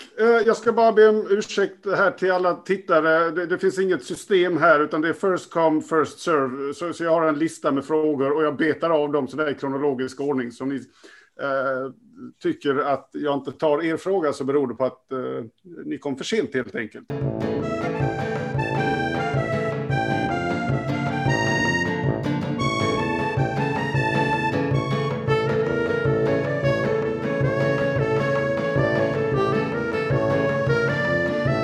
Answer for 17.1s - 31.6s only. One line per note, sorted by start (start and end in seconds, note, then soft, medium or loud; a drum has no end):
17.21 17.62 A1 loud
17.21 darbuka dum medium
17.40 17.55 C#3 medium
17.40 17.56 E3 medium
17.40 17.56 A3 medium
17.40 17.56 C#4 medium
17.40 darbuka tek medium
17.51 darbuka tek soft
17.60 17.84 E2 medium
17.60 17.80 E5 medium
17.60 darbuka tek soft
17.81 17.95 C#3 medium
17.81 17.95 E3 medium
17.81 17.96 A3 medium
17.81 17.96 C#4 medium
17.81 17.87 F5 medium
17.81 darbuka tek medium
17.94 18.00 A5 medium
17.99 18.11 A1 loud
17.99 18.52 G5 medium
17.99 darbuka dum medium
18.19 18.33 C#3 medium
18.19 18.34 E3 medium
18.19 18.34 A3 medium
18.19 18.34 C#4 medium
18.19 darbuka tek medium
18.36 18.51 C#3 medium
18.36 18.52 E3 soft
18.36 18.52 A3 medium
18.36 18.52 C#4 medium
18.36 darbuka tek medium
18.54 18.96 A1 loud
18.54 18.76 A5 loud
18.54 darbuka dum loud
18.75 18.90 C#3 medium
18.75 18.91 E3 medium
18.75 18.91 A3 medium
18.75 18.91 C#4 medium
18.75 19.17 G5 loud
18.75 darbuka tek medium
18.85 darbuka tek soft
18.94 19.18 E2 medium
18.94 darbuka tek medium
19.14 19.29 C#3 medium
19.14 19.30 E3 medium
19.14 19.30 A3 medium
19.14 19.31 C#4 medium
19.14 19.34 F5 medium
19.14 darbuka tek medium
19.26 darbuka tek soft
19.34 19.46 A1 loud
19.34 19.71 E5 medium
19.34 darbuka dum loud
19.52 19.67 C#3 medium
19.52 19.67 E3 medium
19.52 19.67 A3 medium
19.52 19.67 C#4 medium
19.64 darbuka tek soft
19.70 19.85 C#3 soft
19.70 19.85 E3 soft
19.70 19.85 A3 soft
19.70 19.86 C#4 medium
19.70 darbuka tek medium
19.81 darbuka tek soft
19.89 20.31 A1 loud
19.89 20.27 G5 loud
19.89 darbuka dum medium
20.10 20.24 D3 medium
20.10 20.25 F3 medium
20.10 20.25 A#3 medium
20.10 20.25 D4 medium
20.20 darbuka tek soft
20.29 20.53 F2 medium
20.29 20.70 F5 medium
20.29 darbuka tek medium
20.49 20.64 D3 medium
20.49 20.64 F3 soft
20.49 20.64 A#3 medium
20.49 20.65 D4 medium
20.49 darbuka tek medium
20.67 20.80 A1 loud
20.67 darbuka dum loud
20.72 20.89 E5 medium
20.88 21.02 D3 medium
20.88 21.02 F3 medium
20.88 21.03 A#3 medium
20.88 21.03 D4 medium
20.88 darbuka tek medium
20.92 21.09 F5 medium
21.06 21.20 D3 medium
21.06 21.20 F3 soft
21.06 21.21 A#3 soft
21.06 21.21 D4 medium
21.06 darbuka tek medium
21.11 21.27 G5 medium
21.25 21.65 A1 loud
21.25 21.82 A#5 loud
21.25 darbuka dum loud
21.46 21.60 D3 medium
21.46 21.60 F3 medium
21.46 21.61 A#3 medium
21.46 21.61 D4 medium
21.46 darbuka tek medium
21.56 darbuka tek soft
21.63 21.87 F2 loud
21.63 darbuka tek medium
21.85 21.99 D3 medium
21.85 22.00 F3 medium
21.85 22.00 A#3 medium
21.85 22.00 D4 medium
21.85 darbuka tek medium
22.03 22.16 A1 loud
22.03 darbuka dum medium
22.23 22.37 D3 medium
22.23 22.37 F3 medium
22.23 22.38 A#3 medium
22.23 22.38 D4 loud
22.23 darbuka tek medium
22.41 22.55 D3 medium
22.41 22.56 F3 medium
22.41 22.56 A#3 medium
22.41 22.56 D4 medium
22.41 darbuka tek medium
22.59 23.00 A1 loud
22.59 23.00 C#6 loud
22.59 darbuka dum medium
22.79 22.94 C#3 medium
22.79 22.94 E3 medium
22.79 22.94 A3 medium
22.79 22.95 C#4 medium
22.79 darbuka tek medium
22.90 darbuka tek soft
22.98 23.22 E2 loud
22.98 23.35 A5 medium
22.98 darbuka tek medium
23.19 23.33 C#3 medium
23.19 23.33 E3 soft
23.19 23.34 A3 medium
23.19 23.34 C#4 medium
23.19 darbuka tek medium
23.37 23.49 A1 loud
23.37 23.58 G5 medium
23.37 darbuka dum loud
23.56 23.71 C#3 medium
23.56 23.71 E3 medium
23.56 23.71 A3 medium
23.56 23.71 C#4 medium
23.56 23.77 A5 medium
23.56 darbuka tek medium
23.75 23.89 C#3 medium
23.75 23.89 E3 soft
23.75 23.90 A3 soft
23.75 23.90 C#4 medium
23.75 23.93 A#5 medium
23.75 darbuka tek medium
23.94 24.33 A1 loud
23.94 24.50 A5 loud
23.94 darbuka dum medium
24.13 24.28 C#3 medium
24.13 24.28 E3 medium
24.13 24.29 A3 medium
24.13 24.29 C#4 medium
24.13 darbuka tek medium
24.23 darbuka tek soft
24.32 24.56 E2 medium
24.32 darbuka tek medium
24.43 darbuka tek soft
24.52 24.67 C#3 medium
24.52 24.67 E3 medium
24.52 24.67 A3 medium
24.52 24.68 C#4 medium
24.52 darbuka tek medium
24.63 darbuka tek soft
24.71 24.83 A1 loud
24.71 25.08 C#6 medium
24.71 darbuka dum loud
24.81 darbuka tek soft
24.90 25.05 C#3 medium
24.90 25.05 E3 medium
24.90 25.06 A3 medium
24.90 25.06 C#4 medium
24.90 darbuka tek medium
25.01 darbuka tek soft
25.09 25.23 C#3 medium
25.09 25.23 E3 soft
25.09 25.24 A3 medium
25.09 25.24 C#4 medium
25.09 darbuka tek medium
25.20 darbuka tek soft
25.26 25.50 A1 medium
25.26 25.47 A4 loud
25.26 25.48 A4 loud
25.26 darbuka dum loud
25.47 25.63 C#3 medium
25.47 25.63 E3 medium
25.47 25.63 A3 medium
25.47 25.64 C#4 medium
25.47 25.55 A#4 medium
25.47 darbuka tek medium
25.54 25.64 A4 medium
25.54 25.62 A4 medium
25.58 darbuka tek soft
25.63 25.90 E2 medium
25.63 25.85 A#4 medium
25.63 25.88 A#4 loud
25.63 darbuka tek medium
25.86 26.01 C#3 medium
25.86 26.01 E3 medium
25.86 26.02 A3 medium
25.86 26.02 C#4 medium
25.86 26.04 A#4 medium
25.86 26.08 A#4 medium
25.86 darbuka tek medium
26.05 26.40 A1 loud
26.05 26.29 A4 medium
26.05 26.26 A4 medium
26.05 darbuka dum loud
26.25 26.40 C#3 medium
26.25 26.40 E3 medium
26.25 26.41 A3 medium
26.25 26.41 C#4 medium
26.25 26.48 C#5 medium
26.25 26.46 C#5 medium
26.25 darbuka tek medium
26.43 26.58 C#3 soft
26.43 26.58 E3 soft
26.43 26.58 A3 medium
26.43 26.59 C#4 medium
26.43 26.63 D5 medium
26.43 26.64 D5 medium
26.43 darbuka tek medium
26.62 26.86 A1 loud
26.62 26.87 C#5 loud
26.62 26.83 C#5 loud
26.62 darbuka dum medium
26.84 26.98 C#3 medium
26.84 26.98 E3 medium
26.84 26.98 A3 medium
26.84 26.99 C#4 medium
26.84 27.02 A4 medium
26.84 27.03 A4 medium
26.84 darbuka tek medium
26.93 darbuka tek soft
27.01 27.25 E2 medium
27.01 darbuka tek medium
27.05 27.26 A4 medium
27.05 27.23 A4 medium
27.22 27.36 C#3 medium
27.22 27.37 E3 medium
27.22 27.37 A3 medium
27.22 27.38 C#4 medium
27.22 27.42 C#5 medium
27.22 darbuka tek medium
27.39 27.74 A1 loud
27.39 darbuka dum loud
27.43 27.95 C#5 medium
27.43 28.01 C#5 loud
27.60 27.74 C#3 medium
27.60 27.75 E3 medium
27.60 27.75 A3 medium
27.60 27.75 C#4 medium
27.60 darbuka tek medium
27.78 27.93 C#3 medium
27.78 27.93 E3 medium
27.78 27.94 A3 soft
27.78 27.94 C#4 medium
27.78 darbuka tek medium
27.96 28.20 A1 loud
27.96 28.19 A4 loud
27.96 darbuka dum loud
28.00 28.19 A4 loud
28.16 28.33 C#3 medium
28.16 28.33 E3 medium
28.16 28.33 A3 medium
28.16 28.33 C#4 medium
28.16 28.55 C#5 loud
28.16 28.56 C#5 medium
28.16 darbuka tek medium
28.26 darbuka tek soft
28.35 28.60 E2 medium
28.35 darbuka tek medium
28.57 28.71 C#3 medium
28.57 28.71 E3 medium
28.57 28.72 A3 medium
28.57 28.72 C#4 medium
28.57 28.75 C#5 medium
28.57 darbuka tek medium
28.61 28.81 C#5 medium
28.75 29.09 A1 loud
28.75 28.96 D5 medium
28.75 darbuka dum loud
28.79 29.01 D5 medium
28.95 29.09 C#3 medium
28.95 29.10 E3 medium
28.95 29.10 A3 medium
28.95 29.11 C#4 medium
28.95 29.15 C#5 medium
28.95 darbuka tek medium
29.00 29.17 C#5 medium
29.13 29.27 C#3 medium
29.13 29.28 E3 medium
29.13 29.28 A3 medium
29.13 29.28 C#4 medium
29.13 29.36 A4 medium
29.13 29.33 A4 medium
29.13 darbuka tek medium
29.31 29.55 A1 loud
29.31 29.55 G4 loud
29.31 darbuka dum medium
29.36 29.55 G4 medium
29.42 darbuka tek soft
29.52 29.67 C#3 medium
29.52 29.67 E3 medium
29.52 29.68 A3 medium
29.52 29.68 C#4 medium
29.52 29.76 A4 medium
29.52 29.73 A4 medium
29.52 darbuka tek medium
29.62 darbuka tek soft
29.71 29.95 E2 medium
29.71 29.92 A#4 loud
29.71 29.94 A#4 medium
29.71 darbuka tek medium
29.92 30.07 C#3 medium
29.92 30.07 E3 medium
29.92 30.07 A3 medium
29.92 30.07 C#4 medium
29.92 30.13 A4 loud
29.92 30.11 A4 medium
29.92 darbuka tek medium
30.10 30.44 A1 loud
30.10 30.67 C#5 loud
30.10 darbuka dum loud
30.15 30.69 C#5 medium
30.30 30.44 C#3 medium
30.30 30.45 E3 medium
30.30 30.45 A3 medium
30.30 30.45 C#4 medium
30.30 darbuka tek medium
30.40 darbuka tek soft
30.48 30.62 C#3 medium
30.48 30.63 E3 soft
30.48 30.63 A3 soft
30.48 30.63 C#4 soft
30.48 darbuka tek medium
30.58 darbuka tek soft
30.67 30.91 A1 medium
30.67 30.91 A#4 loud
30.67 30.88 A#4 loud
30.67 darbuka dum loud
30.88 31.02 D3 medium
30.88 31.03 F3 medium
30.88 31.03 A#3 medium
30.88 31.03 D4 medium
30.88 31.28 D5 loud
30.88 darbuka tek medium
30.96 darbuka tek soft
31.05 31.30 F2 medium
31.05 darbuka tek medium
31.26 31.41 D3 medium
31.26 31.41 F3 medium
31.26 31.42 A#3 medium
31.26 31.42 D4 medium
31.26 31.49 D5 loud
31.26 darbuka tek medium
31.31 31.46 D5 medium
31.45 31.64 A1 loud
31.45 31.64 E5 loud
31.45 31.64 E5 medium
31.45 darbuka dum loud